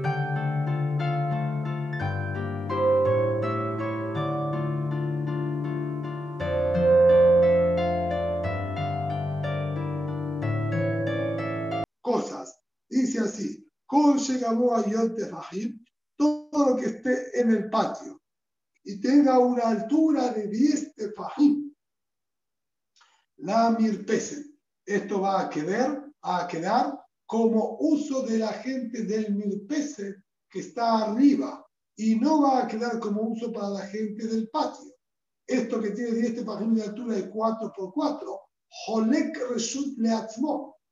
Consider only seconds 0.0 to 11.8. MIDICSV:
0, 0, Header, 1, 2, 480
1, 0, Start_track
1, 0, Key_signature, -1, "minor"
1, 0, Tempo, 643087
1, 28, Time_signature, 6, 3, 24, 8
1, 989, Tempo, 687285
1, 1949, Tempo, 721154
1, 2909, Tempo, 746269
1, 4349, Tempo, 688863
1, 5309, Tempo, 666667
1, 6749, Tempo, 647948
1, 8291, End_track
2, 0, Start_track
2, 0, Title_t, "Harp"
2, 0, Program_c, 0, 46
2, 0, Note_on_c, 0, 57, 46
2, 0, Note_on_c, 0, 69, 47
2, 0, Note_on_c, 0, 81, 71
2, 0, Note_on_c, 0, 93, 85
2, 28, Note_on_c, 0, 50, 69
2, 31, Note_on_c, 0, 91, 89
2, 35, Note_on_c, 0, 79, 69
2, 257, Note_off_c, 0, 57, 0
2, 260, Note_off_c, 0, 69, 0
2, 265, Note_on_c, 0, 57, 45
2, 270, Note_on_c, 0, 69, 51
2, 492, Note_off_c, 0, 69, 0
2, 497, Note_on_c, 0, 65, 47
2, 502, Note_on_c, 0, 69, 50
2, 731, Note_off_c, 0, 65, 0
2, 737, Note_off_c, 0, 69, 0
2, 740, Note_on_c, 0, 65, 49
2, 743, Note_on_c, 0, 69, 55
2, 745, Note_on_c, 0, 89, 83
2, 749, Note_on_c, 0, 77, 62
2, 968, Note_off_c, 0, 57, 0
2, 977, Note_on_c, 0, 57, 45
2, 978, Note_off_c, 0, 69, 0
2, 987, Note_on_c, 0, 69, 51
2, 1208, Note_off_c, 0, 69, 0
2, 1212, Note_off_c, 0, 65, 0
2, 1217, Note_on_c, 0, 69, 49
2, 1221, Note_on_c, 0, 65, 43
2, 1244, Note_off_c, 0, 91, 0
2, 1401, Note_off_c, 0, 93, 0
2, 1409, Note_on_c, 0, 93, 67
2, 1457, Note_on_c, 0, 91, 85
2, 1460, Note_off_c, 0, 79, 0
2, 1461, Note_on_c, 0, 43, 59
2, 1468, Note_on_c, 0, 79, 67
2, 1473, Note_off_c, 0, 57, 0
2, 1477, Note_off_c, 0, 69, 0
2, 1478, Note_off_c, 0, 89, 0
2, 1479, Note_off_c, 0, 65, 0
2, 1480, Note_off_c, 0, 50, 0
2, 1481, Note_off_c, 0, 77, 0
2, 1484, Note_off_c, 0, 81, 0
2, 1495, Note_off_c, 0, 93, 0
2, 1701, Note_on_c, 0, 58, 42
2, 1708, Note_on_c, 0, 67, 51
2, 1941, Note_off_c, 0, 67, 0
2, 1943, Note_on_c, 0, 64, 41
2, 1946, Note_on_c, 0, 84, 67
2, 1950, Note_on_c, 0, 67, 46
2, 1953, Note_on_c, 0, 72, 51
2, 2181, Note_on_c, 0, 45, 55
2, 2185, Note_on_c, 0, 85, 64
2, 2191, Note_on_c, 0, 73, 44
2, 2201, Note_off_c, 0, 58, 0
2, 2204, Note_off_c, 0, 43, 0
2, 2205, Note_off_c, 0, 72, 0
2, 2348, Note_off_c, 0, 84, 0
2, 2421, Note_off_c, 0, 67, 0
2, 2429, Note_on_c, 0, 57, 44
2, 2431, Note_on_c, 0, 67, 46
2, 2432, Note_on_c, 0, 88, 69
2, 2438, Note_on_c, 0, 76, 51
2, 2661, Note_off_c, 0, 64, 0
2, 2667, Note_off_c, 0, 67, 0
2, 2667, Note_off_c, 0, 85, 0
2, 2669, Note_on_c, 0, 64, 37
2, 2674, Note_off_c, 0, 73, 0
2, 2674, Note_on_c, 0, 67, 43
2, 2676, Note_on_c, 0, 85, 63
2, 2682, Note_on_c, 0, 73, 48
2, 2912, Note_on_c, 0, 50, 50
2, 2915, Note_on_c, 0, 86, 65
2, 2924, Note_on_c, 0, 74, 45
2, 2928, Note_off_c, 0, 45, 0
2, 2928, Note_off_c, 0, 91, 0
2, 2932, Note_off_c, 0, 64, 0
2, 2933, Note_off_c, 0, 79, 0
2, 2933, Note_off_c, 0, 88, 0
2, 2934, Note_off_c, 0, 67, 0
2, 2934, Note_off_c, 0, 85, 0
2, 2936, Note_off_c, 0, 76, 0
2, 2938, Note_off_c, 0, 73, 0
2, 3151, Note_off_c, 0, 57, 0
2, 3157, Note_on_c, 0, 57, 41
2, 3158, Note_on_c, 0, 65, 43
2, 3398, Note_off_c, 0, 65, 0
2, 3402, Note_on_c, 0, 62, 41
2, 3408, Note_on_c, 0, 65, 39
2, 3625, Note_off_c, 0, 62, 0
2, 3632, Note_off_c, 0, 65, 0
2, 3632, Note_on_c, 0, 62, 41
2, 3639, Note_on_c, 0, 65, 43
2, 3865, Note_off_c, 0, 57, 0
2, 3869, Note_off_c, 0, 65, 0
2, 3872, Note_on_c, 0, 57, 42
2, 3877, Note_on_c, 0, 65, 42
2, 4119, Note_off_c, 0, 62, 0
2, 4122, Note_off_c, 0, 65, 0
2, 4125, Note_on_c, 0, 62, 32
2, 4131, Note_on_c, 0, 65, 40
2, 4355, Note_off_c, 0, 74, 0
2, 4359, Note_on_c, 0, 41, 52
2, 4365, Note_on_c, 0, 74, 69
2, 4370, Note_off_c, 0, 50, 0
2, 4599, Note_on_c, 0, 53, 46
2, 4604, Note_on_c, 0, 72, 68
2, 4833, Note_off_c, 0, 74, 0
2, 4835, Note_off_c, 0, 62, 0
2, 4842, Note_on_c, 0, 62, 43
2, 4843, Note_on_c, 0, 74, 67
2, 5002, Note_off_c, 0, 72, 0
2, 5074, Note_on_c, 0, 69, 44
2, 5078, Note_on_c, 0, 76, 74
2, 5316, Note_off_c, 0, 65, 0
2, 5319, Note_on_c, 0, 77, 77
2, 5325, Note_on_c, 0, 65, 47
2, 5485, Note_off_c, 0, 76, 0
2, 5520, Note_off_c, 0, 86, 0
2, 5549, Note_off_c, 0, 62, 0
2, 5549, Note_off_c, 0, 74, 0
2, 5556, Note_on_c, 0, 62, 43
2, 5560, Note_on_c, 0, 74, 64
2, 5795, Note_on_c, 0, 43, 58
2, 5799, Note_on_c, 0, 76, 75
2, 5814, Note_off_c, 0, 57, 0
2, 5818, Note_off_c, 0, 69, 0
2, 5819, Note_off_c, 0, 41, 0
2, 5819, Note_off_c, 0, 77, 0
2, 5821, Note_off_c, 0, 53, 0
2, 5822, Note_off_c, 0, 65, 0
2, 6033, Note_on_c, 0, 77, 72
2, 6036, Note_on_c, 0, 50, 42
2, 6262, Note_off_c, 0, 62, 0
2, 6271, Note_on_c, 0, 62, 41
2, 6275, Note_on_c, 0, 79, 76
2, 6440, Note_off_c, 0, 77, 0
2, 6509, Note_off_c, 0, 74, 0
2, 6514, Note_on_c, 0, 70, 46
2, 6518, Note_on_c, 0, 74, 77
2, 6749, Note_on_c, 0, 64, 52
2, 6976, Note_off_c, 0, 62, 0
2, 6985, Note_on_c, 0, 62, 46
2, 7233, Note_off_c, 0, 76, 0
2, 7237, Note_on_c, 0, 45, 56
2, 7242, Note_on_c, 0, 76, 77
2, 7246, Note_off_c, 0, 62, 0
2, 7250, Note_off_c, 0, 43, 0
2, 7250, Note_off_c, 0, 50, 0
2, 7250, Note_off_c, 0, 70, 0
2, 7252, Note_off_c, 0, 74, 0
2, 7457, Note_on_c, 0, 52, 44
2, 7461, Note_on_c, 0, 73, 73
2, 7717, Note_on_c, 0, 61, 48
2, 7717, Note_on_c, 0, 74, 75
2, 7943, Note_off_c, 0, 76, 0
2, 7952, Note_on_c, 0, 76, 77
2, 7956, Note_on_c, 0, 69, 53
2, 8123, Note_off_c, 0, 74, 0
2, 8195, Note_on_c, 0, 67, 51
2, 8197, Note_on_c, 0, 77, 77
2, 8291, Note_off_c, 0, 45, 0
2, 8291, Note_off_c, 0, 52, 0
2, 8291, Note_off_c, 0, 61, 0
2, 8291, Note_off_c, 0, 64, 0
2, 8291, Note_off_c, 0, 67, 0
2, 8291, Note_off_c, 0, 69, 0
2, 8291, Note_off_c, 0, 73, 0
2, 8291, Note_off_c, 0, 76, 0
2, 8291, Note_off_c, 0, 77, 0
2, 8291, Note_off_c, 0, 79, 0
2, 8291, End_track
0, 0, End_of_file